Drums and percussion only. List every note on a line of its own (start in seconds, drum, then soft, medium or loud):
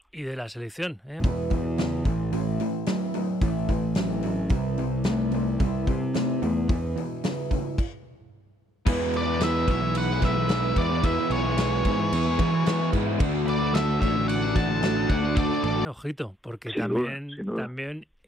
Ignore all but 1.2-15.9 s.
1.24 kick loud
1.24 open hi-hat medium
1.50 kick medium
1.50 open hi-hat soft
1.78 snare medium
1.78 open hi-hat medium
2.05 kick medium
2.05 open hi-hat soft
2.33 open hi-hat medium
2.60 open hi-hat soft
2.86 snare medium
2.86 open hi-hat medium
3.14 open hi-hat soft
3.41 kick loud
3.41 open hi-hat medium
3.68 kick medium
3.68 open hi-hat soft
3.95 snare loud
3.95 open hi-hat medium
4.23 open hi-hat soft
4.49 kick loud
4.49 open hi-hat medium
4.78 open hi-hat soft
5.04 snare loud
5.04 open hi-hat medium
5.32 open hi-hat soft
5.60 kick loud
5.60 open hi-hat medium
5.87 kick medium
5.87 open hi-hat soft
6.14 snare medium
6.14 open hi-hat medium
6.42 open hi-hat soft
6.69 kick loud
6.69 open hi-hat medium
6.97 open hi-hat soft
7.24 snare loud
7.24 open hi-hat medium
7.51 kick medium
7.51 open hi-hat soft
7.78 kick medium
7.78 crash medium
8.87 kick loud
8.87 crash loud
8.87 crash medium
9.14 crash medium
9.41 snare loud
9.41 crash medium
9.68 kick medium
9.68 crash medium
9.95 crash medium
10.22 kick medium
10.22 snare soft
10.22 crash medium
10.49 snare loud
10.49 crash medium
10.76 kick medium
10.76 crash medium
11.04 kick medium
11.04 crash medium
11.31 crash medium
11.58 snare medium
11.58 crash medium
11.85 kick medium
11.85 crash medium
12.13 crash medium
12.39 kick medium
12.39 crash medium
12.66 snare loud
12.66 crash medium
12.93 kick medium
12.93 crash medium
13.20 kick loud
13.20 crash medium
13.48 crash medium
13.75 snare loud
13.75 crash medium
14.02 kick medium
14.02 crash medium
14.29 crash medium
14.56 kick medium
14.56 snare soft
14.56 crash medium
14.83 snare loud
14.83 crash medium
15.10 kick medium
15.10 crash medium
15.37 kick loud
15.37 crash medium
15.64 crash medium